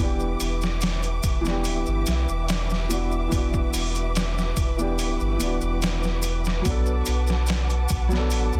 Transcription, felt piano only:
Already playing: E3
0.00 B3 D4
0.04 G4
1.41 E3 B3
1.47 D4 G4
2.88 E3 B3 D4
2.93 F#4
3.28 E3 B3
3.34 D4 F#4
4.77 E3 B3 D4
4.82 G4
5.36 E3 B3
5.42 D4 F#4
6.61 F#3 B3
6.68 D4 A4
8.08 F#3 B3
8.15 D4 A4

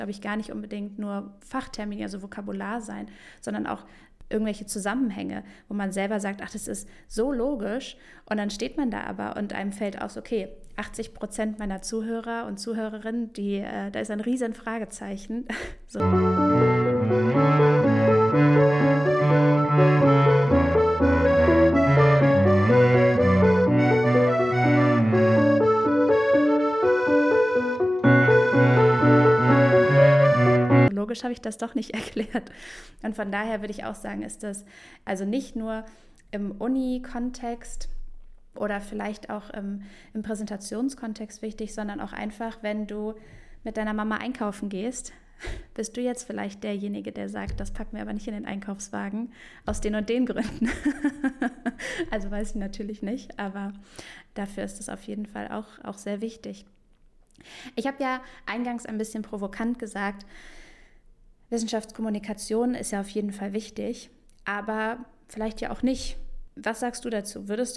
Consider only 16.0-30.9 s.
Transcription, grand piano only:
16.12 F#4
16.37 D4
16.61 A4
16.85 B3
17.10 F#4
17.34 C#4
17.59 A4
17.83 C#4
18.07 A4
18.32 D4
18.56 A4
18.80 C#4
19.05 F#4
19.29 D4
19.77 F#4
20.02 C#4
20.26 A4
20.50 C#4
20.75 A4
21.00 C#4
21.48 E4
21.72 C#4
21.97 A4
22.21 C#4
22.45 F#4
22.69 B3
22.94 F#4
23.18 B3
23.42 A4
23.66 D4
23.91 A4
24.15 B3
24.39 F#4
24.64 D4
25.12 F#4
25.36 D4
25.60 A4
25.84 D4
26.09 A4
26.33 D4
26.82 F#4
27.07 D4
27.31 A4
27.55 B3
27.80 F#4
28.04 C#4
28.28 A4
28.53 C#4
28.77 A4
29.01 D4
29.25 A4
29.49 C#4
29.72 F#4
29.98 D5
30.46 F#4
30.70 C#4

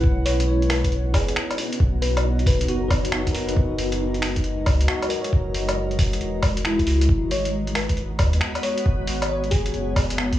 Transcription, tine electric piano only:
Already playing: B4
0.48 C#5
2.69 F#4
2.88 B4
3.02 C#5
3.14 F#4
3.33 A#4
3.47 B4
4.01 D#4
4.89 F#4
5.09 A#4
5.22 C#5
6.66 E4

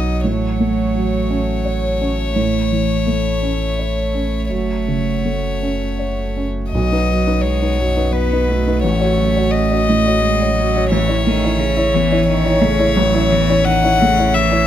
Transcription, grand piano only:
Already playing: B1 F#2 F#3 D#4 B4
0.24 A2
0.60 A3
0.95 F#3
1.30 C#4
1.65 C#5
2.01 C#4
2.36 A2
2.72 E3
3.07 A3
3.42 C#4
3.79 C#5
4.15 C#4
4.50 F#2
4.88 C#3
5.25 A3
5.62 C#4
5.99 C#5
6.36 C#4
6.75 B1
6.92 D#4 B4
7.11 F#3
7.27 D#4 B4
7.62 D#4 B4
7.80 F#2
7.96 D#4 B4
8.32 D#4 B4
8.52 F#3
8.67 D#4 B4
8.84 A1
9.00 F#4 C#5
9.18 F#3
9.36 F#4 C#5
9.72 F#4 C#5
9.89 A2
10.06 F#4 C#5
10.41 F#4 C#5
10.60 F#3
10.76 F#4 C#5
10.92 A1
11.09 E4 C#5
11.27 A3
11.45 E4 C#5
11.77 E4 C#5
11.94 E2
12.12 E4 C#5
12.45 E4 C#5
12.61 A3
12.79 E4 C#5
12.97 A1
13.14 E4 C#5
13.32 E2
13.49 E4 C#5
13.84 E4 C#5
14.02 A3
14.18 E4 C#5
14.52 E4 C#5

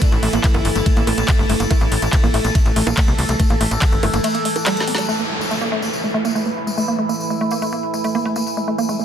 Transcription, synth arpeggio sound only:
0.12 A3
0.23 A3
0.33 A#3
0.44 A3
0.54 A#3
0.76 A3
0.86 A3
0.97 A#3
1.07 A3
1.18 A#3
1.39 A3
1.49 A3
1.60 A#3
1.71 A3
1.81 A#3
2.02 A3
2.13 A3
2.23 A#3
2.34 A3
2.45 A#3
2.66 A3
2.76 A3
2.87 A#3
2.97 A3
3.08 A#3
3.29 A3
3.40 A3
3.50 A#3
3.61 A3
3.71 A#3
3.92 A3
4.03 A3
4.14 A#3
4.24 A3
4.35 A#3
4.45 A3
4.56 A#4
4.66 G3
4.88 C4
4.98 G3
5.09 A3
5.19 A#3
5.40 A3
5.51 A3
5.61 A#3
5.72 A3
5.83 A#3
6.04 A3
6.14 A3
6.25 A#3
6.35 A3
6.46 A#3
6.67 A3
6.78 A3
6.88 A#3
6.99 A3
7.09 A#3
7.30 A3
7.41 A3
7.52 A#3
7.62 A3
7.73 A#3
7.94 A3
8.04 A3
8.15 A#3
8.26 A3
8.36 A#3
8.57 A3
8.68 A3
8.78 A#3
8.89 A3
9.00 A#3

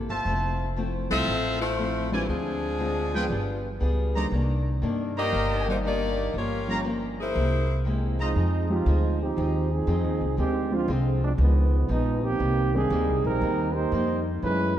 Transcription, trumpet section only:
0.09 F4 C5 E5 A5
2.12 F4 C5 D5 G#5
3.13 F4 G#4 B4 G5
4.15 D#4 C5 D5 A#5
5.17 D#4 A#4 C5 A#5
6.68 G4 C#5 F5 A#5
8.20 F4 C5 D#5 A#5

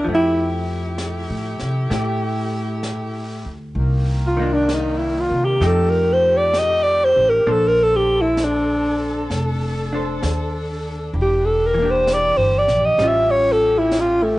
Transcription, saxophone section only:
Already playing: E4
0.07 A3 G4
3.76 D#3 A#3
5.61 D#3 A3 G4
7.44 D3 C4 A4
9.30 D4
11.13 E3 G4
12.99 F3 C#4

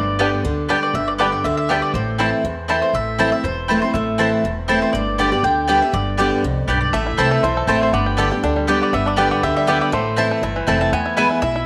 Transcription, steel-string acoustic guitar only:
Already playing: G2
0.19 D3 G3 B3 G4
0.45 D3
0.69 D3 G3 B3 G4
0.95 G2
1.20 D3 G3 B3 G4
1.45 D3
1.70 D3 G3 B3 G4
1.95 A2
2.19 E3 A3 C4 E4
2.45 E2
2.69 E3 A3 C4 E4
2.95 A2
3.19 E3 A3 C4 E4
3.32 C4 E4
3.45 E2
3.70 E3 A3 C4 E4
3.82 C4 E4
3.95 A2
4.19 E3 A3 C4 E4
4.45 E2
4.69 E3 A3 C4 E4
4.95 G2
5.19 D3 G3 B3 G4
5.32 B3 G4
5.44 D3
5.68 D3 G3 B3 G4
5.82 B3 G4
5.94 G2
6.18 D3 G3 B3 G4
6.44 F2
6.70 G2
6.94 A2
7.18 E3 A3 C4 E4
7.44 E2
7.68 E3 A3 C4 E4
7.94 G2
8.18 D3 G3 B3 G4
8.31 B3 G4
8.43 D3
8.68 D3 G3 B3 G4
8.94 G2
9.17 D3 G3 B3 G4
9.43 D3
9.67 D3 G3 B3 G4
9.92 A2
10.17 E3 A3 C4 E4
10.43 E2
10.67 E3 A3 C4 E4
10.93 E2
11.17 E3 G#3 B3 E4
11.42 B2

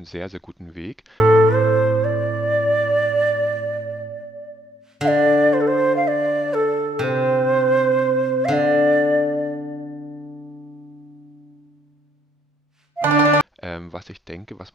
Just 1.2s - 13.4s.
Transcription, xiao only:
Already playing: A4
1.54 C5
2.04 D5
5.04 D5 F5
5.53 C5
5.61 A4
5.67 C5
5.96 F5
6.04 D5 F5
6.54 A4
7.03 C5
8.45 F5
8.53 D5
12.97 F5
13.04 D5

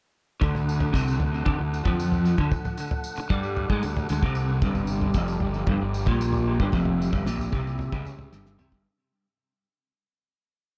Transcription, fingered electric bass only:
0.42 D2
0.94 C2
1.20 D2
1.46 D2
1.60 D2
1.85 F2
2.39 D2
3.18 muted fingered electric bass stroke
3.30 G2
3.70 G#2
3.84 D2
4.10 D2
4.22 C2
4.62 G1
5.14 F1
5.42 G1
5.67 G1
5.81 G1
6.07 A#1
6.60 G1
6.73 F1
7.13 G1
7.27 A#1
7.53 C2
7.93 C#2
8.33 G1
8.59 C2
8.72 G1

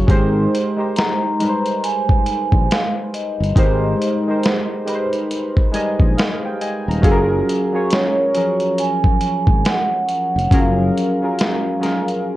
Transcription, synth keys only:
Already playing: C#4
0.07 G#3 D#4 G4 A#4 C5
0.76 G#3 D#4 G4 A#4 C5
1.39 G3 G#3 D#4 A#4 B4
1.49 C5
3.55 G#3 D#4 G4 A#4 C5
4.27 G#3 D#4 G4 A#4 C5
4.85 G#3 D#4 G4 A#4 B4
4.94 C5
5.72 G3 G#3 D#4 A#4 D#5 G#5
6.17 F5
6.45 G5
6.61 D#5 G#5
6.89 A#5
7.01 F#3 C#4 F4 G#4 A4
7.11 A#4
7.72 F#3 C#4 F4 G#4 C#5
8.34 F3 F#3 C#4 G#4 A#4
10.50 F#3 C#4 F4 G#4 A#4
11.21 F#3 C#4 F4 G#4 A#4
11.79 F#3 C#4 F4 G#4 A#4

